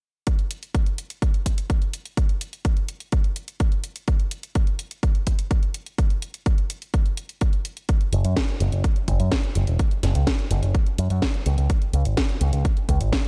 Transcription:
0.27 kick, closed hi-hat
0.39 closed hi-hat
0.51 closed hi-hat
0.63 closed hi-hat
0.75 kick, closed hi-hat
0.86 closed hi-hat
0.98 closed hi-hat
1.10 closed hi-hat
1.22 kick, closed hi-hat
1.34 closed hi-hat
1.46 kick, closed hi-hat
1.58 closed hi-hat
1.70 kick, closed hi-hat
1.82 closed hi-hat
1.93 closed hi-hat
2.05 closed hi-hat
2.17 kick, closed hi-hat
2.29 closed hi-hat
2.41 closed hi-hat
2.53 closed hi-hat
2.65 kick, closed hi-hat
2.77 closed hi-hat
2.89 closed hi-hat
3.00 closed hi-hat
3.12 kick, closed hi-hat
3.24 closed hi-hat
3.36 closed hi-hat
3.48 closed hi-hat
3.60 kick, closed hi-hat
3.72 closed hi-hat
3.84 closed hi-hat
3.96 closed hi-hat
4.08 kick, closed hi-hat
4.20 closed hi-hat
4.31 closed hi-hat
4.43 closed hi-hat
4.55 kick, closed hi-hat
4.67 closed hi-hat
4.79 closed hi-hat
4.91 closed hi-hat
5.03 kick, closed hi-hat
5.15 closed hi-hat
5.27 kick, closed hi-hat
5.39 closed hi-hat
5.51 kick, closed hi-hat
5.63 closed hi-hat
5.74 closed hi-hat
5.86 closed hi-hat
5.98 kick, closed hi-hat
6.10 closed hi-hat
6.22 closed hi-hat
6.34 closed hi-hat
6.46 kick, closed hi-hat
6.58 closed hi-hat
6.70 closed hi-hat
6.82 closed hi-hat
6.94 kick, closed hi-hat
7.06 closed hi-hat
7.17 closed hi-hat
7.29 closed hi-hat
7.41 kick, closed hi-hat
7.53 closed hi-hat
7.65 closed hi-hat
7.77 closed hi-hat
7.89 kick, closed hi-hat
8.01 closed hi-hat
8.13 F#1, closed hi-hat
8.25 F#2, closed hi-hat
8.37 kick, snare, closed hi-hat
8.49 closed hi-hat
8.60 F#1, closed hi-hat
8.72 F#1, closed hi-hat
8.84 kick, closed hi-hat
8.96 closed hi-hat
9.08 F#1, kick, closed hi-hat
9.20 F#2, closed hi-hat
9.32 kick, snare, closed hi-hat
9.44 closed hi-hat
9.55 F#1, closed hi-hat
9.67 E1, closed hi-hat
9.79 kick, closed hi-hat
9.91 closed hi-hat
10.03 F#1, snare, closed hi-hat
10.15 C#2, closed hi-hat
10.27 kick, snare, closed hi-hat
10.39 closed hi-hat
10.51 F#1, closed hi-hat
10.63 F#1, closed hi-hat
10.75 kick, closed hi-hat
10.86 closed hi-hat
10.98 F#2, closed hi-hat
11.10 F#2, closed hi-hat
11.22 kick, snare, closed hi-hat
11.34 closed hi-hat
11.46 C#2, closed hi-hat
11.58 C#2, closed hi-hat
11.70 kick, closed hi-hat
11.82 closed hi-hat
11.93 C#2, closed hi-hat
12.05 G#1, closed hi-hat
12.17 kick, snare, closed hi-hat
12.29 closed hi-hat
12.41 C#2, closed hi-hat
12.53 C#2, closed hi-hat
12.65 kick, closed hi-hat
12.77 closed hi-hat
12.89 C#2, kick, closed hi-hat
13.01 G#1, closed hi-hat
13.13 kick, snare, closed hi-hat

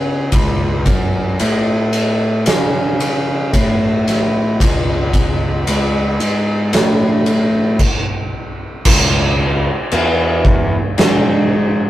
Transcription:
Already playing: C#3
0.32 C#2, kick, ride
0.86 F#2, kick, ride
1.40 A2, ride
1.93 ride
2.46 C#3, snare, ride
3.00 ride
3.53 A2, kick, ride
4.08 snare, ride
4.60 C#2, kick, ride
5.13 kick, ride
5.67 C#2, ride
6.20 G#2, ride
6.73 A2, snare, ride
7.26 ride
7.79 kick, crash
8.85 C#2, kick, crash
9.91 E2, crash
10.45 kick
10.98 G#2, snare, crash

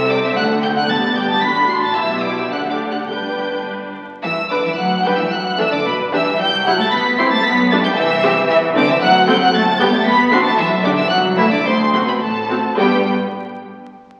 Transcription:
Already playing: C2 C3 C4 A4
0.08 D5 D6
0.23 E5 E6
0.36 D2 D3 A3 A4 F#5 F#6
0.63 G5 G6
0.75 F#5 F#6
0.89 G1 G2 B3 G4 A5 A6
1.15 G5 G6
1.29 A5 A6
1.41 A1 A2 D4 F#4 B5 B6
1.69 C6 C7
1.83 A5 A6
1.95 B1 B2 E4 G4 E5 E6
2.22 D5 D6
2.38 E5 E6
2.51 D2 D3 D4 F#5 F#6
2.70 D5 D6
2.89 F#5 F#6
3.08 G1 G2 D4 B4 G5 G6
4.23 G2 E3 E5 E6
4.50 D3 D4 B4 D5 D6
4.64 E3 E5 E6
4.76 D2 F#3 F#5 F#6
5.03 G3 D4 B4 G5 G6
5.18 E3 E5 E6
5.31 F#2 F#3 F#5 F#6
5.57 E3 D4 A4 E5 E6
5.70 D3 D5 D6
5.84 G2 B2 B4 B5
6.11 E3 D4 G4 E5 E6
6.38 C2 G3 G5 G6
6.64 F#3 E4 G4 F#5 F#6
6.78 A3 A5
6.82 A6
6.91 G1 B3 B5 B6
7.17 C4 E4 G4 C6 C7
7.30 A3 A5 A6
7.43 B1 B3 B5 B6
7.70 A3 D4 G4 A5 A6
7.82 G3 G5 G6
7.96 C2 E3 E5 E6
8.24 C4 G4
8.48 C2 E3 E5 E6
8.75 D3 C4 A4 D5 D6
8.88 E3 E5 E6
9.01 D2 F#3 F#5 F#6
9.28 G3 C4 A4 G5 G6
9.40 F#3 F#5 F#6
9.53 G1 A3 A5 A6
9.79 G3 B3 G4 G5 G6
9.93 A3 A5 A6
10.05 A1 B3 B5 B6
10.31 C4 D4 F#4 C6 C7
10.45 A3 A5 A6
10.57 B1 E3 E5 E6
10.83 D3 D4 G4 D5 D6
10.96 E3 E5 E6
11.10 C2 F#3 F#5 F#6
11.37 E3 A3 E4 E5 E6
11.50 D3 D5 D6
11.64 D2 C3 C5 C6
11.92 C3 C4 F#4 C5 C6
12.05 B2 B4 B5
12.20 A1 A2 A4 A5
12.49 C4 F#4
12.78 G2 G3 B3 G4 B4 G5

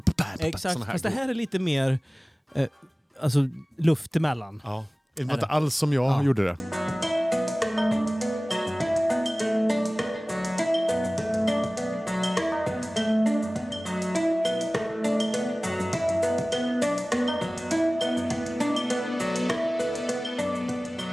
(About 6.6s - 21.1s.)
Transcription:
6.72 F#3, tabla na, cabasa
6.88 kick, closed hi-hat, cabasa
7.02 E4, closed hi-hat, cabasa, claves
7.32 B1 B3, cabasa
7.47 closed hi-hat, tabla tin, cabasa
7.61 E2 A3, cross-stick, closed hi-hat, cabasa
7.78 tabla na, claves
7.91 A1 D4, kick, tabla tin, tabla ge, cabasa
8.06 closed hi-hat, tabla na, tabla tin, cabasa
8.21 B3, closed hi-hat, cabasa
8.50 F#3, tabla tin, cabasa, claves
8.66 tabla na, tabla ge, cabasa
8.80 E4, kick, closed hi-hat, cabasa
8.96 closed hi-hat
9.10 B3, tabla na, cabasa
9.26 closed hi-hat, cabasa, claves
9.39 A3, closed hi-hat, cabasa
9.69 B1 D4, cabasa
9.85 closed hi-hat, tabla tin, cabasa
9.99 B3, kick, cross-stick, closed hi-hat, tabla na, cabasa, claves
10.29 D2 F#3, tabla tin, cabasa
10.44 closed hi-hat, tabla tin, cabasa
10.58 F#1 E4, closed hi-hat, cabasa
10.74 claves
10.88 B1 B3, tabla na, tabla ge, cabasa
11.04 tabla tin, tabla ge, cabasa
11.18 A3, kick, closed hi-hat, cabasa
11.34 closed hi-hat, tabla ge
11.47 D4, tabla na, cabasa, claves
11.64 kick, closed hi-hat, cabasa
11.77 B3, closed hi-hat, cabasa
12.07 B1 F#3, cabasa
12.23 closed hi-hat, tabla tin, cabasa, claves
12.37 E2 E4, cross-stick, closed hi-hat, cabasa
12.52 tabla na
12.66 A1 B3, kick, tabla tin, tabla ge, cabasa
12.82 closed hi-hat, tabla na, tabla tin, cabasa
12.96 A3, closed hi-hat, cabasa, claves
13.26 D4, tabla tin, cabasa
13.42 tabla na, tabla ge, cabasa
13.56 B3, kick, closed hi-hat, cabasa
13.72 closed hi-hat, tabla ge, claves
13.85 F#3, tabla na, cabasa
14.02 closed hi-hat, cabasa
14.15 E4, closed hi-hat, cabasa
14.44 B1 B3, cabasa, claves
14.61 closed hi-hat, tabla tin, cabasa
14.74 A3, kick, cross-stick, closed hi-hat, tabla na, cabasa
15.04 F#1 D4, tabla tin, cabasa
15.20 closed hi-hat, tabla tin, cabasa, claves
15.34 B3, closed hi-hat, cabasa
15.63 F#1 F#3, tabla na, tabla ge, cabasa
15.79 tabla tin, tabla ge, cabasa
15.93 B2 E4, kick, closed hi-hat, cabasa
16.09 closed hi-hat, tabla ge
16.23 B3, tabla na, cabasa
16.38 kick, closed hi-hat, cabasa
16.43 B3
16.52 B3, closed hi-hat, cabasa, claves
16.66 D5
16.82 B1 D4, cabasa
16.95 A4, closed hi-hat, tabla tin, cabasa
17.12 E2 B3, cross-stick, closed hi-hat, cabasa
17.28 tabla na, claves
17.41 A1 F#3, kick, tabla tin, tabla ge, cabasa
17.57 closed hi-hat, tabla na, tabla tin, cabasa
17.71 E4, closed hi-hat, cabasa
18.01 B3, tabla tin, cabasa, claves
18.16 tabla na, tabla ge, cabasa
18.30 B3, kick, closed hi-hat, cabasa
18.46 closed hi-hat
18.60 D4, tabla na, cabasa
18.76 closed hi-hat, cabasa, claves
18.90 B3, closed hi-hat, cabasa
19.20 B1 F#3, cabasa
19.36 closed hi-hat, tabla tin, cabasa
19.49 E4, kick, cross-stick, closed hi-hat, tabla na, cabasa, claves
19.79 D2 B3, tabla tin, cabasa
19.95 closed hi-hat, tabla tin, cabasa
20.09 F#1 B3, closed hi-hat, cabasa
20.25 claves
20.38 B1 D4, tabla na, tabla ge, cabasa
20.54 tabla tin, tabla ge, cabasa
20.68 B3, kick, closed hi-hat, cabasa
20.84 closed hi-hat, tabla ge
20.98 F#3, tabla na, cabasa, claves

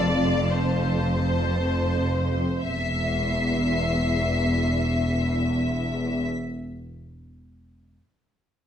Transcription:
Already playing: F1 F2 D5 F5 A5
0.52 C5
2.65 E1 E2 E5 B6 C7

